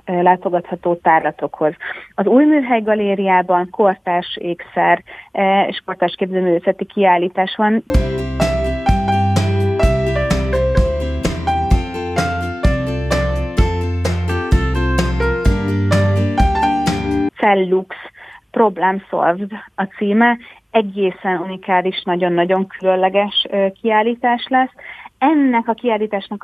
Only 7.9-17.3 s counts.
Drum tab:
HH |x-xxx-xx|x-xxx-xx|x-xxx-xx|x-xxx-xx|
SD |--o---o-|--o---o-|--o---o-|--o---o-|
BD |o---o---|o---o---|o---o---|o---o---|

HH |x-xxx-xx|
SD |--o---o-|
BD |o---o---|